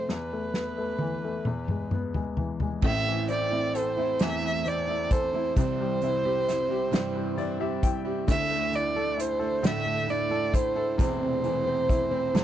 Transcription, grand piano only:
Already playing: C3 F3 A3 C4
0.09 E2
0.33 A3
0.55 B3
0.78 A3
1.01 E3
1.24 A3
1.47 E2
1.71 G#3
1.94 B3
2.15 G#3
2.38 E3
2.62 G#3
2.84 A1 A2
3.08 E3
3.29 C4
3.53 E4
3.76 A4
3.99 E4
4.22 E2 E3
4.44 E3
4.66 C4
4.89 E4
5.12 A4
5.34 E4
5.57 C2 C3
5.81 G3
6.03 E4
6.25 G4
6.48 E4
6.71 G4
6.93 G2 G3
7.16 G3
7.38 E4 D5
7.60 G4 E5
7.83 E4 G5
8.05 G4
8.28 D2 D3
8.51 A3
8.74 E4
8.96 A4
9.18 E4
9.39 A4
9.63 A2 A3
9.86 A3
10.08 E4
10.31 A4
10.54 E4
10.76 A4
10.98 E1 E2
11.20 C3
11.44 E3
11.66 C4
11.90 E4
12.11 C4
12.34 E1 E2

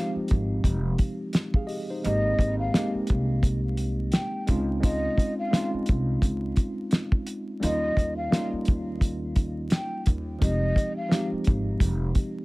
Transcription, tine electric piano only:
Already playing: F3 G#3 C4 D#4 G4
1.55 G#4 F5
1.67 G4 D#5
1.90 D#4 C5
2.04 G#3 A#3 C4 D#4
2.08 G4
2.75 G#3 A#3 C4 D#4 G4
4.47 G#3 C4 C#4 D#4 F4
4.80 G#3 C4 C#4 D#4 F4
5.51 G#3 C4 C#4 D#4 F4
7.60 G3 A#3 C#4 D#4 F4
8.31 G3 A#3 C#4 D#4 F4
10.39 F3 G#3 C4 D#4 G4
11.09 F3 G#3 C4 D#4 G4

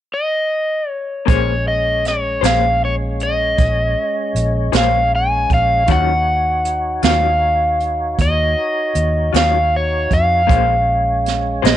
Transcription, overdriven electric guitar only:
0.14 D#5
0.90 C#5
1.30 C#5
1.68 D#5
2.08 C#5
2.46 F5
2.85 C#5
3.23 D#5
4.77 F5
5.15 G#5
5.54 F5
5.92 F#5
7.05 F5
8.21 D#5
9.37 F5
9.76 C#5
10.13 F5
11.66 D#5

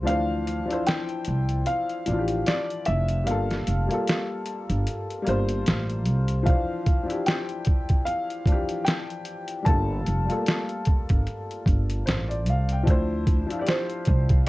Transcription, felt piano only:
0.06 F5
0.87 G5
1.67 F5
2.47 D5
2.86 E5
3.27 F5
6.46 F5
7.26 G5
8.05 F5
8.85 G5
9.65 A5
13.61 D5
13.68 C5

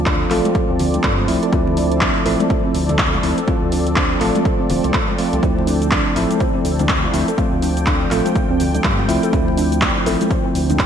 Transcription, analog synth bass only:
Already playing: D2
0.31 A1
0.70 D2
1.04 G2
1.28 C2
1.53 D2
2.26 A1
2.75 D2
3.23 D2
3.62 D2
4.21 A1
4.70 D1
4.84 C2
5.33 C2
5.43 D2
6.16 A1
6.65 D2
7.14 D2
7.52 D2
8.11 A1
8.50 D2
8.84 G2
9.09 C2
9.33 D2
10.06 A1
10.55 D2

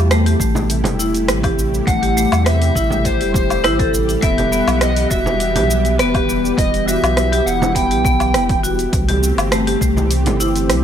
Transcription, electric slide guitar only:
1.87 F#5
2.46 E5
3.06 C5
3.35 C5
4.23 E5
4.82 D#5
5.11 E5
6.00 B4
6.58 D#5
6.88 E5
7.46 F#5
7.75 G5

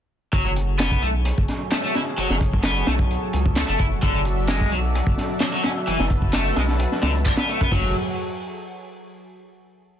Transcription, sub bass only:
0.33 F#1
1.02 B1
1.38 F#1
2.18 F#1
2.30 F#1
2.87 B1
3.34 C#2
3.69 F#1
3.80 F#1
4.03 F#1
4.72 B1
5.07 F#1
5.88 F#1
6.00 F#1
6.57 B1
7.03 C#2
7.61 F#2
7.72 F#1

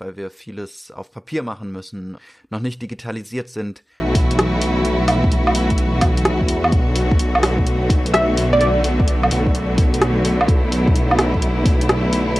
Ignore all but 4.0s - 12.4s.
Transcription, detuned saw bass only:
Already playing: B1
5.55 B1
6.02 B1
6.49 E2
6.72 B1
7.44 B1
9.31 B1
11.19 B1

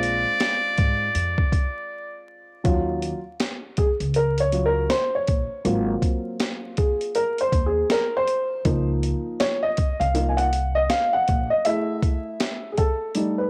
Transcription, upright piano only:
Already playing: G#3 C4 D4 F4
2.64 F#3 C#4 F4
3.78 G#4
4.16 A#4
4.40 C#5
4.52 F#3 C#4 F4
4.66 A#4
4.90 C5
5.15 C#5
5.65 F#3 A#3 C4 F4
6.78 G#4
7.15 A#4
7.41 C5
7.66 G#4
7.91 A#4
8.17 C5
8.65 F3 A#3 D#4
9.40 C#5
9.63 D#5
10.00 F5
10.14 F3 A#3 D#4
10.29 G#5
10.37 F#5
10.75 D#5
10.89 F5
11.13 F#5
11.50 D#5
11.65 A3 E4 G#4 E5
12.72 G#4
12.78 A4
13.15 G3 A3 D#4
13.38 B4

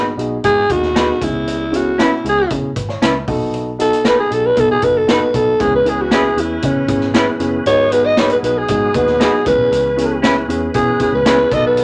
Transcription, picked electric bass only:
Already playing: G#1
0.17 B1
0.44 G#2
0.70 D#2
1.21 C#2
2.24 C#2
2.51 C#3
2.76 G#1
3.02 C#2
3.28 B1
4.31 B1
4.57 B2
4.82 F#1
5.34 B1
5.60 C#2
6.37 E2
6.63 C#3
6.88 G#1
7.40 F#1
7.66 G#1
8.43 B1
8.69 G#2
8.94 D#2
9.46 C#2
9.59 B1
9.71 C#2
10.48 E2
10.75 B2
11.12 C#2
11.51 B1

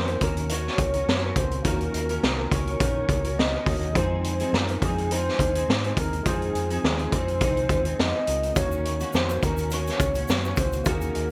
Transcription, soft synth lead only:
Already playing: C5
0.23 A#4
0.51 C#5
1.38 C5
1.67 A#4
2.52 C#5
3.39 D#5
3.97 C5
4.55 A#4
4.84 G#4
5.12 C5
5.99 A#4
6.27 G#4
7.13 C5
8.00 D#5
8.57 C#5
9.15 C5
9.44 A#4
9.73 C#5
10.59 C5
10.88 A#4

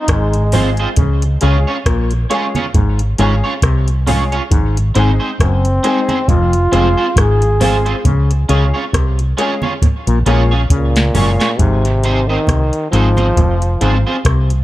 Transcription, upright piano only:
0.53 G#3 C4 F4 G#4
1.41 G#3 C#4 F4 G#4
2.30 G#3 C#4 F4 G#4
3.18 G#3 C#4 F4 G#4
4.07 G#3 C#4 F4 G#4
4.95 G#3 C4 D#4 G#4
5.84 G#3 C4 D#4 G#4
6.72 G#3 C4 F4 G#4
7.60 G#3 C4 F4 G#4
8.49 G#3 C#4 F4 G#4
9.38 G#3 C#4 F4 G#4
10.26 G#3 C#4 F4 G#4
11.14 G#3 C#4 F4 G#4

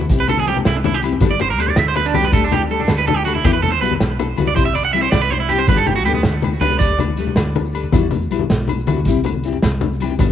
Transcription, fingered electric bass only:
Already playing: D2
0.09 C2
0.66 C2
1.21 G1
1.57 D2
1.77 D2
2.14 C2
2.32 D2
2.89 D2
3.45 E2
3.82 B1
4.00 B1
4.38 C#2
4.57 C2
5.12 C2
5.68 G1
6.05 D2
6.23 D2
6.60 C#2
6.80 D2
7.35 D2
7.93 E2
8.32 B1
8.51 B1
8.88 D2
9.06 C2
9.63 C2
10.19 G1

